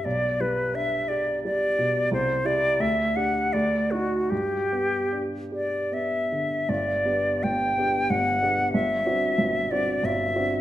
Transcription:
<<
  \new Staff \with { instrumentName = "Flute" } { \time 3/4 \key g \mixolydian \tempo 4 = 86 d''8 b'8 e''8 d''8 d''4 | \key g \major c''8 d''8 e''8 fis''8 d''8 fis'8 | g'4. d''8 e''4 | d''4 g''4 fis''4 |
e''4. d''8 e''4 | }
  \new Staff \with { instrumentName = "Grand piano" } { \time 3/4 \key g \mixolydian b,,8 g8 d'8 g'8 g8 b,8 | \key g \major c,8 <e' g'>8 d,8 <d' g'>8 d,8 <ees' fis'>8 | g,8 b8 d'8 g'8 b8 d8 | <g,, g,>8 <b d' g'>8 <g,, g,>8 <b d' g'>8 <g,, g,>8 <b d' g'>8 |
<g,, g,>8 <c' d' fis'>8 <g,, g,>8 <c' d' fis'>8 <g,, g,>8 <c' d' fis'>8 | }
>>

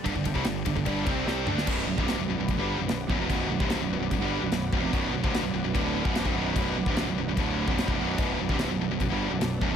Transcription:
<<
  \new Staff \with { instrumentName = "Analog synth pad" } { \time 4/4 \key b \phrygian \tempo 4 = 148 << { <g d' g''>1 | <b fis' d''>1~ | <b fis' d''>1~ | <b fis' d''>1~ |
<b fis' d''>1~ | <b fis' d''>1 | } \\ { a'1 | b'1~ | b'1~ | b'1~ |
b'1 | a'1 | } >> }
  \new Staff \with { instrumentName = "Distorted electric guitar" } { \clef bass \time 4/4 \key b \phrygian <g, d>16 <g, d>16 <g, d>16 <c g>16 <g, d>8 <g, d>16 <g, d>16 <g, d g>8 <c g c'>8 <c g c'>8 <d a d'>8 | <b,, fis, b,>8 <b,, fis,>16 <c, g, c>8 <b,, fis,>16 <b,, fis,>16 <b,, fis,>16 <b,, fis,>16 <g, d g>8 <b,, fis,>16 <b,, fis,>8 <b,, fis,>16 <eis, c>16 | <b,, fis, b,>8 <b,, fis,>16 <c, g, c>8 <b,, fis,>16 <b,, fis,>16 <b,, fis,>16 <b,, fis,>16 <g, d g>8 <b,, fis,>16 <b,, fis,>8 <b,, fis,>16 <eis, c>16 | <b,, fis, b,>8 <b,, fis,>16 <c, g, c>8 <b,, fis,>16 <b,, fis,>16 <b,, fis,>16 <d, a, d>8. <b,, fis, b,>8 <c, g,>16 <b,, fis, b,>8 |
<b,, fis, b,>8 <b,, fis,>16 <c, g, c>8 <b,, fis,>16 <b,, fis,>16 <b,, fis,>16 <d, a, d>8. <b,, fis, b,>8 <c, g,>16 <b,, fis, b,>8 | <b,, fis, b,>8 <b,, fis,>16 <c, g, c>8 <b,, fis,>16 <b,, fis,>16 <b,, fis,>16 <b,, fis,>16 <g, d g>8 <b,, fis,>16 <b,, fis,>8 <b,, fis,>16 eis,16 | }
  \new Staff \with { instrumentName = "Distorted electric guitar" } { \clef bass \time 4/4 \key b \phrygian <g, d>16 <g, d>16 <g, d>16 <c g>16 <g, d>8 <g, d>16 <g, d>16 <g, d g>8 <c g c'>8 <c g c'>8 <d a d'>8 | <b,, fis, b,>8 <b,, fis,>16 <c, g, c>8 <b,, fis,>16 <b,, fis,>16 <b,, fis,>16 <b,, fis,>16 <g, d g>8 <b,, fis,>16 <b,, fis,>8 <b,, fis,>16 <eis, c>16 | <b,, fis, b,>8 <b,, fis,>16 <c, g, c>8 <b,, fis,>16 <b,, fis,>16 <b,, fis,>16 <b,, fis,>16 <g, d g>8 <b,, fis,>16 <b,, fis,>8 <b,, fis,>16 <eis, c>16 | <b,, fis, b,>8 <b,, fis,>16 <c, g, c>8 <b,, fis,>16 <b,, fis,>16 <b,, fis,>16 <d, a, d>8. <b,, fis, b,>8 <c, g,>16 <b,, fis, b,>8 |
<b,, fis, b,>8 <b,, fis,>16 <c, g, c>8 <b,, fis,>16 <b,, fis,>16 <b,, fis,>16 <d, a, d>8. <b,, fis, b,>8 <c, g,>16 <b,, fis, b,>8 | <b,, fis, b,>8 <b,, fis,>16 <c, g, c>8 <b,, fis,>16 <b,, fis,>16 <b,, fis,>16 <b,, fis,>16 <g, d g>8 <b,, fis,>16 <b,, fis,>8 <b,, fis,>16 <eis, c>16 | }
  \new Staff \with { instrumentName = "Picked electric bass" } { \clef bass \time 4/4 \key b \phrygian g,,16 g,,16 g,,16 c,16 g,,8 g,,16 g,,16 g,,8 c,8 c,8 d,8 | b,,,8 b,,,16 c,,8 b,,,16 b,,,16 b,,,16 b,,,16 g,,8 b,,,16 b,,,8 b,,,16 eis,,16 | b,,,8 b,,,16 c,,8 b,,,16 b,,,16 b,,,16 b,,,16 g,,8 b,,,16 b,,,8 b,,,16 eis,,16 | b,,,8 b,,,16 c,,8 b,,,16 b,,,16 b,,,16 d,,8. b,,,8 c,,16 b,,,8 |
b,,,8 b,,,16 c,,8 b,,,16 b,,,16 b,,,16 d,,8. b,,,8 c,,16 b,,,8 | b,,,8 b,,,16 c,,8 b,,,16 b,,,16 b,,,16 b,,,16 g,,8 b,,,16 b,,,8 b,,,16 eis,,16 | }
  \new DrumStaff \with { instrumentName = "Drums" } \drummode { \time 4/4 <bd cymr>16 bd16 <bd cymr>16 bd16 <cymr sn>8 <bd cymr>16 bd16 <bd cymr>8 <bd cymr>8 sn8 toml16 sn16 | <cymc bd>8. bd16 <cymc sn>4 <cymc bd>4 <cymc sn>8 bd8 | <cymc bd>8. bd16 <cymc sn>4 <cymc bd>4 <cymc sn>8 bd8 | <cymc bd>8. bd16 <cymc sn>4 <cymc bd>8. bd16 <cymc sn>16 bd8. |
<cymc bd>8. bd16 <cymc sn>4 <cymc bd>8. bd16 <cymc sn>16 bd8. | <cymc bd>8. bd16 <cymc sn>4 <cymc bd>4 <cymc sn>8 bd8 | }
>>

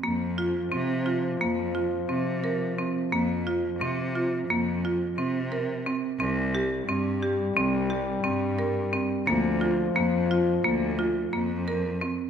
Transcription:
<<
  \new Staff \with { instrumentName = "Marimba" } { \time 9/8 \key c \dorian \tempo 4. = 59 bes8 f'8 c'8 f'8 bes8 f'8 c'8 bes'8 c'8 | bes8 f'8 c'8 f'8 bes8 f'8 c'8 bes'8 c'8 | c'8 g'8 c'8 g'8 c'8 g'8 c'8 bes'8 c'8 | bes8 f'8 bes8 f'8 bes8 f'8 bes8 bes'8 c'8 | }
  \new Staff \with { instrumentName = "French horn" } { \clef bass \time 9/8 \key c \dorian f1~ f8~ | f1 r8 | g1~ g8 | f1 r8 | }
  \new Staff \with { instrumentName = "Cello" } { \clef bass \time 9/8 \key c \dorian f,4 c4 f,4 c4. | f,4 c4 f,4 c4. | c,4 g,4 c,4 g,4. | d,4 f,4 d,4 f,4. | }
>>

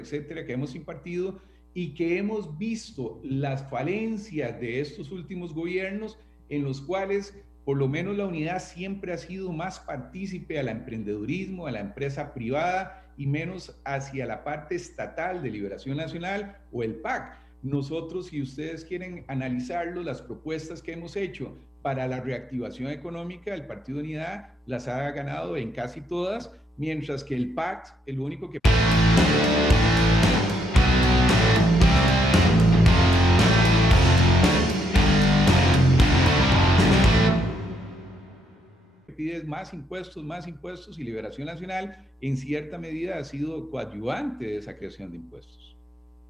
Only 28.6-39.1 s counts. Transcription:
<<
  \new Staff \with { instrumentName = "Distorted electric guitar" } { \clef bass \time 4/4 \key a \minor \tempo 4 = 115 <a, e a>4 <d a d'>4 <a, e a>4 <g, d>16 r8. | <b, fis b>4 <a, e a>8 <a, e>8 <c g c'>4 <f c'>16 <a, e>8 <a, e>16 | <f, c f>4 <a, e a>4 <f, c f>4 <d a>16 r8. | <g, d g>4 <f, c f>8 <f, c>8 <g, d>16 <f, c>16 <d a>16 <c g>16 <f, c f>8 <g, d>16 <c g>16 |
<a, e a>8 r2. r8 | }
  \new Staff \with { instrumentName = "Overdriven electric guitar" } { \clef bass \time 4/4 \key a \minor <a, e a>4 <d a d'>4 <a, e a>4 <g, d>16 r8. | <b, fis b>4 <a, e a>8 <a, e>8 <c g c'>4 <f c'>16 <a, e>8 <a, e>16 | <f, c f>4 <a, e a>4 <f, c f>4 <d a>16 r8. | <g, d g>4 <f, c f>8 <f, c>8 <g, d>16 <f, c>16 <d a>16 <c g>16 <f, c f>8 <g, d>16 <c g>16 |
<a, e a>8 r2. r8 | }
  \new Staff \with { instrumentName = "Overdriven electric guitar" } { \clef bass \time 4/4 \key a \minor <a, e a>4 <d a d'>4 <a, e a>4 <g, d>16 r8. | <b, fis b>4 <a, e a>8 <a, e>8 <c g c'>4 <f c'>16 <a, e>8 <a, e>16 | <f, c f>4 <a, e a>4 <f, c f>4 <d a>16 r8. | <g, d g>4 <f, c f>8 <f, c>8 <g, d>16 <f, c>16 <d a>16 <c g>16 <f, c f>8 <g, d>16 <c g>16 |
<a, e a>8 r2. r8 | }
  \new Staff \with { instrumentName = "Picked electric bass" } { \clef bass \time 4/4 \key a \minor a,,4 d,4 a,,4 g,,16 r8. | b,,4 a,,8 a,,8 c,4 f,16 a,,8 a,,16 | f,,4 a,,4 f,,4 d,16 r8. | g,,4 f,,8 f,,8 g,,16 f,,16 d,16 c,16 f,,8 g,,16 c,16 |
a,,8 r2. r8 | }
  \new DrumStaff \with { instrumentName = "Drums" } \drummode { \time 4/4 <cymc bd>8 cymc8 <cymc sn>8 cymc8 <cymc bd>8 cymc8 <cymc sn>8 cymc8 | <cymc bd>8 cymc8 <cymc sn>8 cymc8 <cymc bd>16 sn16 cymc8 <cymc sn>8 cymc8 | <cymc bd>8 cymc8 <cymc sn>8 cymc8 <cymc bd>16 sn16 cymc8 <cymc sn>8 cymc8 | <cymc bd>8 cymc8 <cymc sn>8 cymc8 <cymc bd>8 cymc8 tommh8 sn16 sn16 |
<cymc bd>4 r4 r4 r4 | }
>>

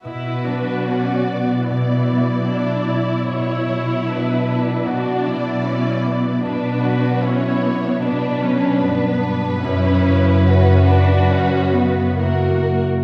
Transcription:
<<
  \new Staff \with { instrumentName = "Violin section" } { \time 4/4 \key b \minor \tempo 4 = 74 b'4 d''4 d''2 | cis''4 b'4 d''2 | b'4 cis''4 b'2~ | b'2. ais'8. r16 | }
  \new Staff \with { instrumentName = "Violin section" } { \time 4/4 \key b \minor fis'2 e'2~ | e'4 d'8 d'8 fis'8 e'4. | d'8 fis'8 e'4 d'2 | e'4 fis'2 fis'8. r16 | }
  \new Staff \with { instrumentName = "Viola section" } { \time 4/4 \key b \minor e'8 d'8 cis'8 b4. d'8 e'8~ | e'2 d'4 cis'8 b8 | d'4 cis'8 b8 d'8 cis'8 b4 | cis'4 cis'8 d'8 cis'8 b8 ais8. r16 | }
  \new Staff \with { instrumentName = "Harp" } { \time 4/4 \key b \minor b,8 fis8 fis'8 d'8 b,8 fis8 fis'8 d'8 | b,8 fis8 fis'8 d'8 b,8 fis8 fis'8 d'8 | b,8 fis8 fis'8 d'8 b,8 fis8 fis'8 d'8 | fis,8 cis8 e'8 cis'8 fis,8 cis8 e'8 cis'8 | }
  \new Staff \with { instrumentName = "Cello section" } { \clef bass \time 4/4 \key b \minor b,1 | b,1 | b,2. g,4 | fis,2.~ fis,8. r16 | }
>>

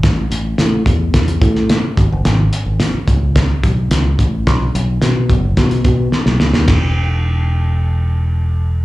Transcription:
<<
  \new Staff \with { instrumentName = "Fingered electric bass" } { \clef bass \time 4/4 \key fis \dorian \tempo 4 = 108 a,,8 a,,8 a,8 e,8 e,8 a,8. r16 gis,,16 fis,,16 | gis,,8 r16 gis,,16 r8 cis,4 b,,8 cis,8 a,,8 | b,,8 b,,8 b,8 fis,,8 b,8 b,8 r16 b,,16 cis,16 dis,16 | e,,1 | }
  \new DrumStaff \with { instrumentName = "Drums" } \drummode { \time 4/4 <hh bd sn>8 hh8 <hh sn>8 <hh bd>8 <hh bd sn>16 hh16 <hh bd>16 sn16 <hh sn>8 <hh bd>8 | <hh sn>8 hh8 <hh sn>8 <hh bd>8 <hh bd sn>8 <hh bd>8 <hh sn>8 <hh bd>8 | <hh bd sn>8 hh8 <hh sn>8 <hh bd>8 <hh bd sn>16 hh16 <hh bd>8 sn16 sn16 sn16 sn16 | <bd rb sn>4 r4 r4 r4 | }
>>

